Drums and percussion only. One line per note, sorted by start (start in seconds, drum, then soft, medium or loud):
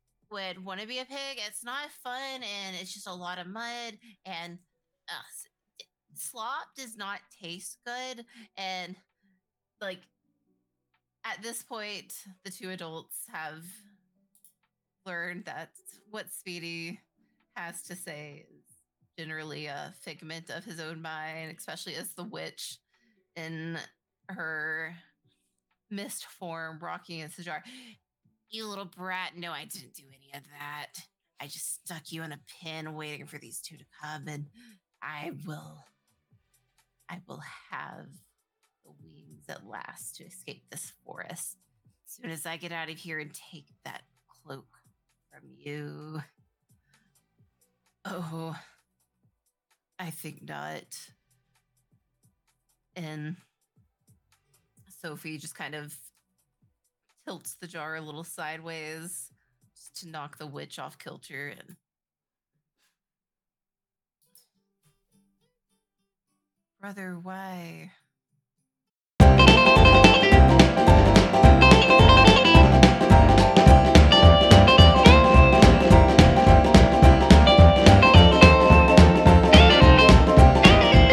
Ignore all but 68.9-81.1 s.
69.20 kick loud
69.20 snare soft
69.38 snare soft
69.48 snare loud
69.48 hi-hat pedal medium
69.67 snare soft
69.76 kick loud
69.76 snare soft
69.85 snare soft
69.94 snare soft
70.04 snare loud
70.04 hi-hat pedal medium
70.22 snare soft
70.32 kick loud
70.32 snare soft
70.49 snare soft
70.60 snare loud
70.60 hi-hat pedal medium
70.77 snare soft
70.88 kick loud
70.88 snare soft
70.97 snare soft
71.06 snare soft
71.16 snare loud
71.16 hi-hat pedal medium
71.34 snare soft
71.43 kick loud
71.43 snare soft
71.61 snare soft
71.71 snare loud
71.71 hi-hat pedal medium
71.89 snare soft
71.99 kick loud
71.99 snare soft
72.17 snare soft
72.27 snare loud
72.27 hi-hat pedal medium
72.45 snare soft
72.54 kick loud
72.54 snare soft
72.63 snare soft
72.72 snare soft
72.83 snare loud
72.83 hi-hat pedal medium
73.01 snare soft
73.10 kick loud
73.10 snare soft
73.29 snare soft
73.38 snare medium
73.38 hi-hat pedal medium
73.57 snare medium
73.66 kick loud
73.66 snare soft
73.85 snare soft
73.95 kick medium
73.95 snare loud
73.95 hi-hat pedal medium
74.13 snare soft
74.18 snare soft
74.23 kick loud
74.23 snare soft
74.41 snare soft
74.51 kick medium
74.51 snare loud
74.51 hi-hat pedal medium
74.69 snare soft
74.78 kick loud
74.78 snare soft
74.96 snare soft
75.06 kick medium
75.06 snare loud
75.06 hi-hat pedal medium
75.24 snare soft
75.30 snare soft
75.34 kick loud
75.34 snare soft
75.53 snare soft
75.58 snare soft
75.62 kick medium
75.62 snare loud
75.62 hi-hat pedal medium
75.80 snare soft
75.85 snare soft
75.90 kick loud
75.90 snare soft
76.08 snare soft
76.18 kick medium
76.18 snare loud
76.18 hi-hat pedal medium
76.37 snare soft
76.42 snare soft
76.46 kick loud
76.46 snare soft
76.65 snare soft
76.74 kick medium
76.74 snare loud
76.74 hi-hat pedal medium
76.92 snare soft
77.02 kick loud
77.02 snare soft
77.21 snare soft
77.30 kick medium
77.30 snare loud
77.30 hi-hat pedal medium
77.48 snare soft
77.58 kick loud
77.58 snare soft
77.76 snare soft
77.82 snare soft
77.86 kick medium
77.86 snare loud
77.86 hi-hat pedal medium
78.04 snare soft
78.14 kick loud
78.14 snare soft
78.33 snare soft
78.42 kick medium
78.42 snare loud
78.42 hi-hat pedal medium
78.60 snare soft
78.66 snare soft
78.70 kick loud
78.70 snare soft
78.88 snare soft
78.98 kick medium
78.98 snare loud
78.98 hi-hat pedal medium
79.16 snare soft
79.26 kick loud
79.26 snare soft
79.43 snare soft
79.54 kick medium
79.54 snare loud
79.54 hi-hat pedal medium
79.72 snare soft
79.82 kick loud
79.82 snare soft
79.99 snare soft
80.09 kick medium
80.09 snare loud
80.09 hi-hat pedal medium
80.27 snare soft
80.37 kick loud
80.37 snare soft
80.55 snare soft
80.65 kick medium
80.65 snare loud
80.65 hi-hat pedal medium
80.83 snare soft
80.94 kick loud
80.94 snare soft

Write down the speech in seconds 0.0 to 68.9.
would want to be a pig it's not fun and it's just a lot of mud and uh, slop does not taste good and like at this point the two adults have learned that what speedy has to say is generally a figment of his own mind, especially as the witch in her mist form rocking against the jar. You little brat. No, I didn't do any of that. I just stuck you in a pin waiting for these two to come, and I will I will have the wings at last to escape this forest. As soon as I get out of here and take that cloak from you. Oh, I think not. And Sophie just kind of tilts the jar a little sideways just to knock the witch off kilter and Brother, why?